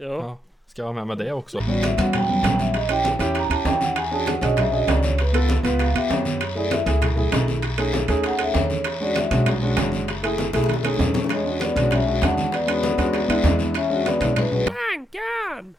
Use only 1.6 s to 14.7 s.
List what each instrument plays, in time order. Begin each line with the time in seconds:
Already playing: upright bass A1
1.67 grand piano G3 B3 C#4 F#4, vibraphone D5, high conga
1.83 vibraphone E5, high bongo, high conga, high timbale, low timbale, short guiro
1.97 upright bass E2, grand piano G3 B3 C#4 F#4, vibraphone F#5, high conga, high timbale, short guiro
2.13 vibraphone G5, high bongo, high conga, low conga, high timbale, long guiro
2.28 grand piano F#3 G3 B3 C#4, high conga
2.43 upright bass A#1, high bongo, low bongo, high conga, high timbale, low timbale, short guiro
2.59 vibraphone E5, high conga, short guiro
2.74 vibraphone D#5, high bongo, high conga, high timbale, long guiro
2.89 grand piano C#4 E4 G4, vibraphone G5, high bongo, high conga, high timbale
3.04 high bongo, high conga, low timbale, short guiro
3.19 upright bass E2, grand piano C#4 E4 G4, high bongo, high conga, high timbale, short guiro
3.34 vibraphone A#5, high bongo, high conga, high timbale, long guiro
3.50 upright bass D#2, grand piano C#4 E4 G4, vibraphone A5, high bongo, high conga, high timbale
3.65 upright bass E2, vibraphone G5, high bongo, low bongo, high conga, low timbale, short guiro
3.81 vibraphone F#5, high conga, short guiro
3.96 vibraphone G#5, high bongo, high conga, high timbale, long guiro
4.11 grand piano C#4 D4 F#4 G#4, vibraphone A5, high conga
4.26 vibraphone F#5, high bongo, high conga, high timbale, low timbale, short guiro
4.41 upright bass B1, grand piano C#4 D4 F#4 G#4, vibraphone D#5, high conga, high timbale, short guiro
4.57 vibraphone E5, high bongo, high conga, low conga, high timbale, long guiro
4.71 grand piano C#4 D4 F#4 G#4, vibraphone D#5, high conga
4.88 upright bass C#2, vibraphone D5, high bongo, low bongo, high conga, high timbale, low timbale, short guiro
5.03 vibraphone C#5, high conga, short guiro
5.18 vibraphone B4, high bongo, high conga, high timbale, long guiro
5.33 grand piano B3 F4 A4, high bongo, high conga, high timbale
5.49 high bongo, high conga, low timbale, short guiro
5.63 upright bass C#2, grand piano B3 F4 B4, high bongo, high timbale, short guiro
5.79 vibraphone F5, high bongo, high conga, high timbale, long guiro
5.94 upright bass E2, grand piano B3 F4 G4, vibraphone E5, high bongo, high conga, high timbale
6.10 upright bass F#2, vibraphone C#5, high bongo, low bongo, high conga, low timbale, short guiro
6.25 high conga, short guiro
6.41 high bongo, high conga, high timbale, long guiro
6.55 grand piano A3 E4 G#4, vibraphone D5, high conga
6.71 vibraphone E5, high bongo, high conga, high timbale, low timbale, short guiro
6.86 upright bass C#2, grand piano A3 E4 G#4, high conga, high timbale, short guiro
7.02 high bongo, high conga, low conga, high timbale, long guiro
7.16 grand piano A3 E4 G#4, high conga, low conga
7.32 upright bass B1, high bongo, low bongo, high conga, high timbale, low timbale, short guiro
7.48 high conga, short guiro
7.62 high bongo, high conga, high timbale, long guiro
7.78 grand piano A3 C#4 D#4 G#4, high bongo, high conga, high timbale
7.93 high bongo, high conga, low timbale, short guiro
8.08 upright bass D#2, grand piano A3 C#4 D#4 G#4, high bongo, high conga, high timbale, short guiro
8.24 vibraphone F#5, high bongo, high conga, high timbale, long guiro
8.38 grand piano A3 C#4 D#4 G#4, high bongo, high conga, high timbale
8.43 vibraphone E5
8.54 upright bass E2, vibraphone C#5, high bongo, low bongo, high conga, low timbale, short guiro
8.70 high conga, short guiro
8.84 high bongo, high conga, high timbale, long guiro
9.00 grand piano G#3 C#4 D4 F#4, vibraphone D5, high conga
9.15 vibraphone E5, high bongo, high conga, high timbale, low timbale, short guiro
9.31 upright bass B1, grand piano G#3 C#4 D4 F#4, high conga, high timbale, short guiro
9.46 high bongo, high conga, low conga, high timbale, long guiro
9.62 grand piano G#3 C#4 D4 F#4, high conga
9.77 upright bass F#1, high bongo, low bongo, high conga, high timbale, low timbale, short guiro
9.92 high conga, short guiro
10.08 high bongo, high conga, high timbale, long guiro
10.23 grand piano A3 E4 G#4, high bongo, high conga, high timbale
10.38 high bongo, high conga, low timbale, short guiro
10.53 upright bass B1, grand piano A3 E4 G#4, high bongo, high timbale, short guiro
10.64 high bongo
10.69 high conga, high timbale, long guiro
10.73 high bongo
10.83 grand piano A3 C#4 D#4 G#4, high conga, high timbale
10.94 low bongo
10.99 upright bass E2, low conga, low timbale, short guiro
11.04 low bongo
11.14 low bongo, low conga, short guiro
11.24 low bongo
11.29 trombone G#3, vibraphone C#5, high bongo, high conga, high timbale, long guiro
11.45 grand piano G#3 C#4 D4 F#4, high conga
11.60 trombone B3, vibraphone D5, high bongo, high conga, high timbale, low timbale, short guiro
11.76 upright bass B1, grand piano G#3 C#4 D4 F#4, high conga, high timbale, short guiro
11.91 trombone C#4, vibraphone E5, high bongo, high conga, low conga, high timbale, long guiro
12.06 grand piano G#3 C#4 D4 F#4, high conga
12.22 upright bass E2, trombone D4, vibraphone F#5, high bongo, low bongo, high conga, high timbale, low timbale, short guiro
12.37 high conga, short guiro
12.52 trombone B3, vibraphone D5, high bongo, high conga, high timbale, long guiro
12.67 grand piano G#3 C#4 D4 F#4, high bongo, high conga, high timbale
12.83 high bongo, high conga, low timbale, short guiro
12.97 upright bass E2, grand piano G#3 C#4 D4 F#4, high bongo, high conga, high timbale, short guiro
13.13 high bongo, high conga, high timbale, long guiro
13.28 upright bass D2, grand piano G#3 B3 D4 E4, high bongo, high conga, high timbale
13.44 upright bass E2, high bongo, low bongo, high conga, low timbale, short guiro
13.59 high conga, short guiro
13.74 trombone C#4, vibraphone E5, high bongo, high timbale, long guiro
13.90 grand piano G#3 C#4 D4 F#4, high conga
14.05 trombone B3, vibraphone D5, high bongo, high conga, high timbale, low timbale, short guiro
14.20 upright bass B1, grand piano G#3 C#4 D4 E4, high conga, high timbale, short guiro
14.36 trombone G#3, vibraphone B4, high bongo, high conga, low conga, high timbale, long guiro
14.51 grand piano G#3 C#4 D4 F#4, trombone G#3, vibraphone B4, high conga, low conga